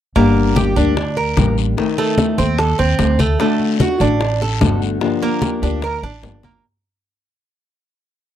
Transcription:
0.16 G1 D3 G3 A#3 D4 G4, high bongo, high conga, long guiro
0.36 high conga
0.56 G3 A#3 D4 G4, high bongo, high conga, short guiro
0.76 D2 G3 A#3 D4 G4, high conga, short guiro
0.96 muted nylon-string guitar stroke, high bongo, high conga, long guiro
1.17 A#4, high conga
1.37 A1 G3 A#3 D4 G4, high bongo, low bongo, high conga, short guiro
1.57 high conga, short guiro
1.77 D#3 A3 C4, high bongo, high conga, long guiro
1.98 A3, high conga
2.18 D#3 A3 C4, high bongo, high conga, short guiro
2.38 D#2 A3 C4, high bongo, high conga, short guiro
2.58 A4, muted nylon-string guitar stroke, high bongo, high conga, long guiro
2.78 D#2 C4, high bongo, high conga
2.99 D2 A3 C4, high bongo, low bongo, high conga, short guiro
3.19 A3, high bongo, high conga, short guiro
3.39 D3 A3 D4 F#4, high bongo, high conga, long guiro
3.60 high conga
3.79 D3 A3 D4 F#4, high bongo, high conga, short guiro
3.98 A1 A3 D4 F#4, high conga, short guiro
4.20 muted nylon-string guitar stroke, high bongo, high conga, long guiro
4.42 A4, high conga
4.61 G1 D3 A3 D4 F#4, high bongo, low bongo, high conga, short guiro
4.82 high conga, short guiro
5.00 D3 F3 A#3 D4 G4, high bongo, high conga, long guiro
5.22 A#3, high conga
5.42 F3 A#3 D4 G4, high bongo, high conga, short guiro
5.62 D2 F3 A#3 D4 G4, high bongo, high conga, short guiro
5.82 A#4, muted nylon-string guitar stroke, high bongo, high conga, long guiro
6.03 A1 D4, high bongo, high conga
6.22 G1 F3 A#3 D4 G4, high bongo, low bongo, high conga, short guiro
6.43 A#3, high bongo, high conga, short guiro

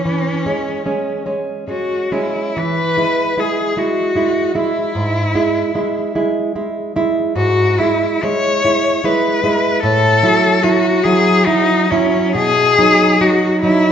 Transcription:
Already playing: C#4
0.05 E3
0.46 G#3 C#4
0.86 G#3 C#4
1.26 G#3 C#4
1.68 G#3 C#4 F#4
2.12 G#3 C#4 E4
2.57 E3 B4
2.97 G#3 E4
3.37 G#3 E4 G#4
3.77 G#3 E4 F#4
4.15 G#3 E4
4.55 G#3 E4
4.95 G#2
5.35 G#3 E4
5.75 G#3 E4
6.15 G#3 E4
6.55 G#3 E4
6.96 G#3 E4
7.36 G#2 F#4
7.79 G#3 E4
8.23 G#3 E4 C#5
8.64 G#3 E4
9.04 G#3 E4 B4
9.44 G#3 E4
9.83 A2 A4
10.23 F#3 E4
10.63 F#3 E4 F#4
11.04 F#3 E4 G#4
11.46 F#3 D#4 E4
11.90 F#3 C#4 E4
12.35 B2 G#4
12.79 F#3 D#4
13.21 F#3 D#4 F#4
13.62 F#3 D#4 E4

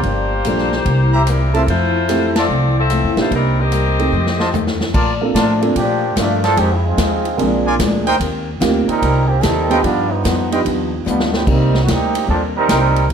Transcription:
Already playing: A#3 F4 G4 C5
0.03 G1 G2 F3 A#3 D4, kick, ride
0.45 A#1 G2 F3 A#3 D4 F4 A4, hi-hat pedal, ride
0.58 snare
0.72 snare
0.85 C2 C3 G3 A#3 E4, kick, ride
1.13 G4 C5 E5 A#5
1.27 C3 G3 A#3 C4 E4 A#4, cross-stick, hi-hat pedal, ride
1.54 A3 C4 E4 F4 A4 C5 E5 A5, ride
1.67 F2 E3 A3 C4 E4 F4 C5, kick, ride
2.08 F2 E3 A3 C4 E4 G4, snare, hi-hat pedal, ride
2.36 C4 F4 A4 C5 D5 E5 A5, snare, ride
2.48 C2 F2 E3 A3 C4
2.79 C4 F4 A4 E5
2.90 F2 E3 A3 C4, cross-stick, hi-hat pedal, ride
3.03 E2
3.16 A#1 A#3 D4 D#4 F4 G4, snare, ride
3.21 A3 E4 C5
3.30 C2 C3 G3 A#3 D#4, kick, ride
3.34 G3 C4 D#4 A#4
3.60 C4 G4 A#4 D#5
3.71 C3 G3 A#3 D#4, hi-hat pedal, ride
3.99 A3 C4 D#4 G4, ride
4.12 F2 D#3 A3 C4
4.27 snare
4.39 F4 C5 D#5 A5, snare
4.53 F2 D#3 A3 C4, floor tom, hi-hat pedal
4.67 snare
4.81 snare
4.93 A#2 F3 A3 D4 F4 A#4 D5 A5, kick, crash
5.21 A#3 C4 D4 F4 A4
5.34 A2 A#2 F3 A3 D4 F4 A#4 D5 A5, kick, snare, hi-hat pedal, ride
5.39 F3 A3 D4
5.61 A#3 C4 D4 F4 A4, ride
5.75 A#2 F3 A3 A#3 D4 G4, kick, ride
6.16 G2 A#2 F3 A3 A#3 D4 F4, kick, snare, hi-hat pedal, ride
6.44 F3 A#3 D4 A4, snare, ride
6.56 F2 D#3 F3 G#3 C4 D#4 G4, kick, ride
6.75 E4
6.85 G#3 C4 D#4 F4
6.97 D#2 F3 G#3 D#4 G4, kick, snare, hi-hat pedal, ride
7.25 ride
7.37 A#1 A#2 F3 G#3 A#3 C4 D4 F4 G#4, kick, ride
7.66 F4 A#4 D5 G#5
7.79 D2 A#2 F3 G#3 D4, kick, snare, hi-hat pedal, ride
8.07 D#4 A#4 C5 G5, ride
8.20 D#2 D#3 A#3 C4 G4, kick, ride
8.60 D2 D#3 A#3 C4 D#4 F4 G4, kick, snare, hi-hat pedal, ride
8.88 G3 C4 D#4 A#4, muted upright bass stroke, ride
9.02 C2 D#3 A#3 C4 G4, kick, ride
9.27 D#3 A#3 C4 G4
9.41 D#2 D#3 G3 A#3 C4 D#4 G4 A4, kick, snare, hi-hat pedal, ride
9.70 B3 D4 D#4 F4 G4 B4 D#5 G5, ride
9.82 G2 F3 G3 B3 D4 D#4 F4, kick, ride
10.10 F3 G3 B3 D#4
10.24 F2 G2 F3 B3 D#4, kick, snare, hi-hat pedal, ride
10.52 B3 D4 D#4 F4 G4 B4 D#5 G5, ride
10.65 D#2 G2 F3 B3 D#4, kick, ride
11.05 D2 G2 F3 G3 B3 D4 D#4 F4, hi-hat pedal
11.20 snare
11.34 F3 B3 D4 G4, snare
11.46 C2 C3 G3 A#3 C4 D#4 G4 D5, kick, crash
11.74 snare
11.84 D2 C3 F#4
11.88 G3 A#3 C4 D#4 G4, kick, snare, hi-hat pedal, ride
12.15 ride
12.27 D#2 C3 F3 G3 A#3 D4 D#4 A4, kick
12.57 G3 C4 D#4 A#4
12.69 C2 C3 G3 A#3 D#4 A#4 C5 G5, kick, snare, hi-hat pedal, ride
12.96 ride
13.09 E2 E3 F#3 G3, kick, ride

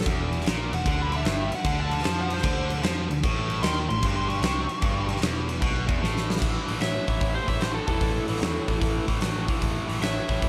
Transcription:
0.01 snare
0.06 E1 E2, kick, crash
0.33 crash
0.41 snare
0.46 A#1 A#2, snare, crash
0.72 E1 E2 F#5, crash
0.85 D2 D3, kick, crash
1.02 B5
1.12 crash
1.16 E5
1.25 G1 G2, snare, crash
1.52 F#5, muted picked electric bass stroke, muted overdriven electric guitar stroke, crash
1.65 D2 D3, kick, crash
1.81 A5
1.91 crash
1.99 snare
2.04 F2 F3, snare, crash
2.21 F#5
2.30 C5, crash
2.38 snare
2.43 D2 D3, kick, crash
2.70 crash
2.83 F2 F3, snare, crash
3.10 D2 D3, crash
3.23 A1 A2, kick, crash
3.50 crash
3.63 D#2 D#3 C6, snare, crash
3.89 A1 A2 C6, crash
4.03 G1 G2, kick, crash
4.16 C6
4.28 C#6, crash
4.42 C2 C3, snare, crash
4.69 muted overdriven electric guitar stroke, crash
4.82 G1 G2, kick, crash
5.09 crash
5.17 snare
5.21 E1 E2, snare, crash
5.49 crash
5.61 B1 B2, kick, crash
5.87 E1 E2, kick, crash
6.00 A1 A2, snare
6.17 snare
6.30 snare
6.36 A2 E3, snare
6.42 A1, kick, crash
6.66 A1 A2 E3, open hi-hat
6.80 A1 A2 F#3 C#5 E5, snare, open hi-hat
7.07 A1 A2 E3, kick, open hi-hat
7.20 A1 A2 E3, kick, open hi-hat
7.35 G4 C5
7.47 A1 A2 E3 C#5 E5, kick, open hi-hat
7.60 A1 A2 F#3 G4 C5, snare, open hi-hat
7.74 F#4 A4
7.87 E1 A2 E3 A4, kick, open hi-hat
7.91 E4
8.01 A1 A2 E3, kick, open hi-hat
8.28 A1 A2 E3, open hi-hat
8.36 snare
8.41 E2 A2 F#3, snare, open hi-hat
8.68 A1 A2 E3, kick, open hi-hat
8.80 A1 A2 E3, kick, open hi-hat
9.08 A1 A2 E3, kick, open hi-hat
9.21 A1 A2 F#3, snare, open hi-hat
9.47 A2 E3, kick, open hi-hat
9.60 A1 A2 E3, kick, open hi-hat
9.87 A1 A2 E3, open hi-hat
10.00 A1 A2 F#3 C#5 E5, snare, open hi-hat
10.28 A1 A2 E3, kick, open hi-hat
10.41 A1 A2 E3, kick, open hi-hat

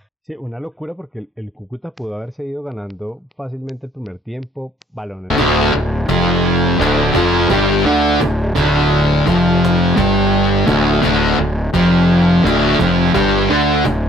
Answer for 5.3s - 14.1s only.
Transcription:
5.38 D1 D2 D3, cajon bass
5.73 D1 D2
6.09 F1 F2 F3, cajon bass
6.79 D1 D2 D3, cajon slap
7.14 F1 F2 F3, cajon bass
7.50 G1 G2 G3, cajon bass
7.85 D2 D3 D4
8.20 D1 D2, cajon bass
8.41 cajon slap
8.56 D1 D2 D3, cajon bass
9.26 F1 F2 F3, cajon bass
9.65 cajon slap
9.96 G1 G2 G3, cajon bass
10.67 D1 D2 D3, cajon bass
11.03 D1 D2 D3, cajon bass
11.38 D1 D2
11.73 F1 F2 F3, cajon bass
12.44 D1 D2 D3, cajon slap
12.79 F1 F2 F3, cajon bass
13.14 G1 G2 G3, cajon bass
13.50 D2 D3 D4
13.85 D1 D2, cajon bass
14.05 cajon slap

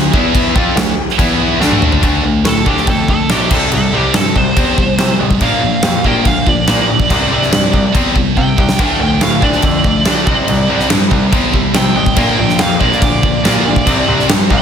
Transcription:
Already playing: D2 D3
0.13 E2 E3 B3 E4, kick
0.35 kick, crash
0.55 F2 F3 C4 F4, kick
0.75 D2 D3 A3, snare, crash
1.09 snare
1.18 E2 E3 B3 E4, kick, crash
1.60 D2 D3 A3 D4, snare
1.72 high tom
1.82 mid tom
1.92 floor tom
2.02 D2 D3 A3 D4, kick, crash
2.23 D2 D3 A3
2.44 A2 D3 A3 A4, snare, crash
2.66 D2 D3 A3 D4 G4, kick
2.77 snare
2.87 F2 D3 A3 A4, kick, crash
3.08 D3 A3 A4, kick
3.29 B1 D3 A3 D4 G4, snare, crash
3.51 C2 C3 G3 C4 A4, kick, crash
3.71 C2 C3 G3 A4, crash
3.93 C2 C3 G3 C4 G4
4.14 G2 C3 G3 A4, snare, crash
4.36 C2 C3 G3 C5, kick
4.56 E2 C3 G3 C4, kick, crash
4.78 C3 G3, kick
4.98 C3 G3, snare, crash
5.19 A1 C3 G3
5.31 kick
5.41 A#1 A#2 F3 A#3 F5, kick, crash
5.61 A#1 A#2 F3
5.83 F2 A#2 F3, snare, crash
6.04 A#1 A#2 F3 A#3 G5, kick
6.25 D2 A#2 F3 F5, kick, crash
6.47 A#2 F3 D5, kick
6.67 A#2 F3 A#3 D5, snare, crash
6.88 A#1 A#2 F3
7.00 kick
7.10 C2 C3 G3 C4, kick, crash
7.32 C2 C3 G3 C4
7.42 snare
7.52 G2 C3 G3, snare, crash
7.73 C2 C3 G3, kick
7.95 E2 C3 G3 C4, kick, crash
8.16 C3 G3, kick
8.37 C3 G3 G5, kick
8.58 C2 C3 G3, kick
8.69 snare
8.79 D2 D3 F3 A3 D4, kick, crash
9.00 D2 D3 A3 G5
9.21 A2 D3 A3 F5, snare, crash
9.42 D2 D3 F3 A3 D4 D5, kick
9.53 snare
9.62 F2 D3 A3 D5, kick, crash
9.84 D3 A3, kick
10.05 D3 F3 A3 D4, snare, crash
10.26 C2 C3 G3 C4 E4, kick
10.48 C2 C3 G3, crash
10.69 C2 C3 G3 C4
10.80 snare
10.90 G2 C3 G3 C4 E4, snare, crash
11.11 C2 C3 G3, kick
11.32 E2 C3 G3 C4, kick, crash
11.53 C3 G3 C4 E4, kick
11.74 C3 G3 G5, snare, crash
11.96 A1 C3 G3
12.06 kick
12.16 A#1 A#2 D3 F3 A#3 F4, kick, crash
12.38 A#1 A#2 F3 G5
12.49 snare
12.59 F2 A#2 F3 F5, snare, crash
12.79 A#1 A#2 D3 F3 A#3 F4 D5, kick
12.92 snare
13.01 D2 A#2 F3 D5, kick, crash
13.23 A#2 F3, kick
13.43 A#2 D3 F3 A#3, snare, crash
13.47 F4
13.65 D2 A#2 F3
13.76 kick
13.86 C2 C3 G3 C4 E4, kick, crash
14.08 C2 C3 G3 C4
14.19 snare
14.29 G2 C3 G3, snare, crash
14.50 C2 C3 G3 C4 E4 G5, kick

